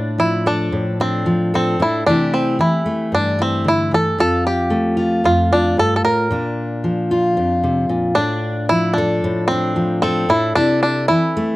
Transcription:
0.00 0.71 A2 soft
0.00 0.21 D4 medium
0.00 0.99 D4 soft
0.18 1.25 F3 soft
0.18 0.47 E4 medium
0.46 1.01 D4 medium
0.46 1.54 A4 soft
0.72 1.76 A2 soft
1.00 1.54 C4 medium
1.00 1.76 D4 soft
1.26 1.76 F3 soft
1.54 1.81 C4 medium
1.54 2.10 A4 soft
1.79 2.02 A2 soft
1.79 2.03 D4 soft
1.79 2.06 E4 medium
2.06 2.59 C3 medium
2.06 2.58 E3 soft
2.06 2.85 A3 soft
2.06 2.33 D4 medium
2.06 3.37 E4 soft
2.06 4.17 G4 soft
2.34 2.58 C4 medium
2.59 3.90 E3 soft
2.59 3.14 E4 medium
2.86 4.15 A3 soft
3.12 4.15 G2 soft
3.12 3.40 D4 medium
3.39 3.67 C4 medium
3.39 4.15 E4 soft
3.64 3.91 D3 soft
3.64 3.94 E4 medium
3.91 4.18 E3 soft
3.91 4.19 A4 medium
4.18 5.23 F2 medium
4.18 4.96 F4 soft
4.18 4.46 A4 medium
4.47 5.28 G4 medium
4.70 6.27 A3 soft
4.97 5.52 F4 soft
5.24 5.77 F2 soft
5.24 5.52 F4 medium
5.53 5.76 D4 medium
5.53 6.31 F4 medium
5.77 6.04 G2 soft
5.77 5.95 A4 medium
5.96 6.03 A4 medium
6.05 6.31 A2 soft
6.05 7.59 A#4 medium
6.30 7.37 A#2 soft
6.30 8.14 D4 soft
6.84 8.13 F3 soft
7.11 8.96 F4 medium
7.37 8.16 F2 medium
7.64 7.89 C3 soft
7.89 8.16 A#2 soft
8.15 9.23 A2 soft
8.15 8.65 D4 medium
8.15 9.49 D4 soft
8.69 9.75 F3 soft
8.69 8.97 E4 medium
8.94 9.47 D4 medium
8.98 10.03 A4 medium
9.24 10.26 A2 medium
9.48 10.01 C4 medium
9.48 10.26 D4 soft
9.76 10.25 F3 medium
10.02 10.29 C4 medium
10.02 11.55 A4 medium
10.29 10.52 A2 medium
10.29 10.52 D4 soft
10.29 10.54 E4 medium
10.55 11.09 C3 medium
10.55 10.80 D4 medium
10.55 11.55 E4 soft
10.83 11.08 D4 medium
11.08 11.55 E3 soft
11.08 11.55 E4 medium
11.37 11.55 A3 medium

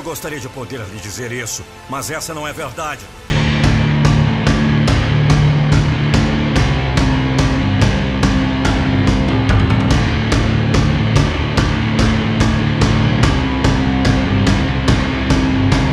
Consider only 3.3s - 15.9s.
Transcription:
3.30 4.24 D2 medium
3.30 4.25 A2 loud
3.30 4.23 D3 loud
3.43 3.58 D1 medium
3.64 3.79 D1 medium
3.64 kick loud
3.64 snare loud
3.64 crash medium
3.84 4.00 D1 medium
4.05 4.21 D1 medium
4.05 kick loud
4.05 snare loud
4.05 crash medium
4.25 4.42 A1 medium
4.25 4.44 D2 medium
4.25 4.46 A2 medium
4.25 4.45 D3 medium
4.45 4.86 D2 medium
4.45 4.63 D2 medium
4.45 4.88 A2 medium
4.45 kick loud
4.45 snare loud
4.45 crash medium
4.49 4.89 D3 loud
4.67 4.83 D1 medium
4.87 5.04 D1 loud
4.87 5.91 D2 medium
4.87 5.92 A2 loud
4.87 kick loud
4.87 snare loud
4.87 crash medium
4.92 5.90 D3 loud
5.09 5.25 D1 medium
5.30 5.46 D1 medium
5.30 kick loud
5.30 snare loud
5.30 crash medium
5.49 5.66 A1 loud
5.72 6.04 D1 medium
5.72 kick loud
5.72 snare medium
5.72 crash medium
5.91 6.11 D2 medium
5.91 6.13 A2 medium
5.91 6.12 D3 medium
6.12 6.30 A1 medium
6.12 6.53 D2 medium
6.12 6.55 A2 medium
6.12 6.56 D3 medium
6.12 kick loud
6.12 snare loud
6.12 crash medium
6.34 6.50 D1 loud
6.54 6.72 C2 medium
6.54 7.58 C3 loud
6.54 7.59 G3 medium
6.54 7.58 C4 medium
6.54 kick loud
6.54 snare loud
6.54 crash medium
6.76 6.92 C2 medium
6.97 7.14 C2 medium
6.97 kick loud
6.97 snare loud
6.97 crash medium
7.18 7.34 C2 medium
7.39 7.55 C2 medium
7.39 kick loud
7.39 snare loud
7.39 crash medium
7.59 7.76 G1 medium
7.59 7.79 C3 medium
7.59 7.80 G3 medium
7.59 7.79 C4 medium
7.80 7.97 C2 loud
7.80 8.21 C3 medium
7.80 8.23 G3 medium
7.80 kick loud
7.80 snare loud
7.80 crash medium
7.85 8.24 C4 medium
8.03 8.18 C2 medium
8.23 8.39 C2 loud
8.23 9.26 C3 medium
8.23 9.27 G3 loud
8.23 kick loud
8.23 snare loud
8.23 crash medium
8.27 9.26 C4 loud
8.44 8.60 C2 loud
8.65 8.81 C2 medium
8.65 kick loud
8.65 snare loud
8.65 crash medium
8.85 9.01 G1 medium
9.07 9.38 C2 medium
9.07 kick loud
9.07 snare medium
9.28 9.47 C3 medium
9.28 9.48 G3 medium
9.28 9.47 C4 medium
9.28 high tom medium
9.48 9.65 G1 loud
9.48 9.88 C3 medium
9.48 9.90 G3 medium
9.48 kick loud
9.48 mid tom medium
9.52 9.91 C4 medium
9.60 mid tom medium
9.70 9.85 A1 medium
9.70 floor tom loud
9.80 floor tom medium
9.89 10.06 D1 medium
9.89 10.92 D2 medium
9.89 10.93 A2 medium
9.89 10.93 D3 loud
9.89 kick loud
9.89 snare loud
9.89 crash medium
10.12 10.27 D1 medium
10.32 10.48 D1 medium
10.32 kick loud
10.32 snare loud
10.32 crash medium
10.53 10.68 D1 medium
10.74 10.89 D1 medium
10.74 kick loud
10.74 snare loud
10.74 crash medium
10.94 11.10 A1 medium
10.94 11.14 D2 medium
10.94 11.15 A2 medium
10.94 11.14 D3 loud
11.15 11.54 D2 medium
11.15 11.31 D2 medium
11.15 11.56 A2 medium
11.15 11.57 D3 medium
11.15 kick loud
11.15 snare loud
11.15 crash medium
11.37 11.52 D1 loud
11.55 11.73 D1 medium
11.55 12.59 D2 medium
11.55 12.60 A2 medium
11.55 12.58 D3 loud
11.55 kick loud
11.55 snare loud
11.55 crash medium
11.77 11.93 D1 loud
11.99 12.14 D1 medium
11.99 kick loud
11.99 snare loud
11.99 crash medium
12.20 12.35 A1 medium
12.40 12.72 D1 medium
12.40 kick loud
12.40 snare loud
12.40 crash medium
12.59 12.81 A2 medium
12.59 12.79 D3 loud
12.64 12.79 D2 medium
12.80 12.97 A1 loud
12.80 13.20 D2 medium
12.80 13.22 A2 medium
12.80 13.23 D3 medium
12.80 kick loud
12.80 snare loud
12.80 crash medium
13.02 13.24 B1 loud
13.21 13.39 C2 loud
13.21 14.25 C3 medium
13.21 14.27 G3 medium
13.21 kick loud
13.21 snare loud
13.21 crash medium
13.26 14.25 C4 loud
13.44 13.60 C2 medium
13.64 13.80 C2 medium
13.64 kick loud
13.64 snare loud
13.64 crash medium
13.86 14.01 C2 medium
14.05 14.21 C2 loud
14.05 kick loud
14.05 snare medium
14.05 crash medium
14.26 14.42 G1 medium
14.26 14.44 C3 medium
14.26 14.47 G3 medium
14.26 14.46 C4 medium
14.46 14.63 C2 medium
14.46 14.86 C3 medium
14.46 14.89 G3 medium
14.46 14.89 C4 loud
14.46 kick loud
14.46 snare loud
14.46 crash medium
14.68 14.84 C2 loud
14.88 15.05 C2 loud
14.88 15.92 C3 loud
14.88 15.92 G3 medium
14.88 kick loud
14.88 snare loud
14.88 crash medium
14.92 15.91 C4 loud
15.10 15.26 C2 loud
15.30 15.46 C2 medium
15.30 kick loud
15.30 snare loud
15.30 crash medium
15.52 15.68 G1 medium
15.72 15.92 C2 medium
15.72 kick medium
15.72 snare loud
15.72 crash medium

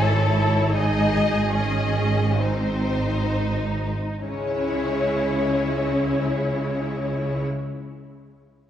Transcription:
0.00 3.88 G#1 medium
0.00 3.88 G#2 soft
0.00 0.75 E4 medium
0.00 0.75 A4 medium
0.00 0.76 C#5 soft
0.74 1.53 D#4 medium
0.74 2.36 G#4 medium
0.74 1.54 D#5 medium
1.52 2.38 C#4 soft
1.56 2.38 D#5 soft
2.38 3.31 C4 soft
2.38 4.25 D#4 soft
2.38 3.93 C5 soft
4.23 7.44 C#2 soft
4.23 7.43 C#3 soft
4.23 7.42 G#3 soft
4.23 7.43 C#4 medium
4.23 7.42 E4 soft
4.23 7.44 C#5 soft

